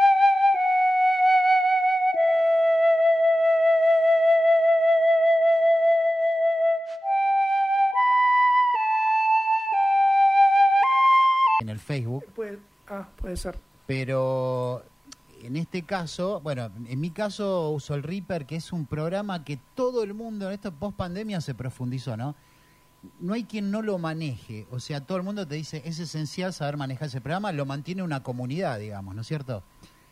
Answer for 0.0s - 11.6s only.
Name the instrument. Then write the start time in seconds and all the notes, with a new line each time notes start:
flute
Already playing: G5
0.55 F#5
2.15 E5
7.03 G5
7.94 B5
8.75 A5
9.73 G5
10.83 C6
11.48 A5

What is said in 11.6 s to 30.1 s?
en el Facebook, Puede, ah, puede ser. pero en este caso, bueno, en mi caso uso el Reaper, que es un programa que todo el mundo en esta post pandemia se profundizó, ¿no? No hay quien no lo maneje, o sea, todo el mundo te dice, es esencial saber manejar ese programa, lo mantiene una comunidad, digamos, ¿no es cierto?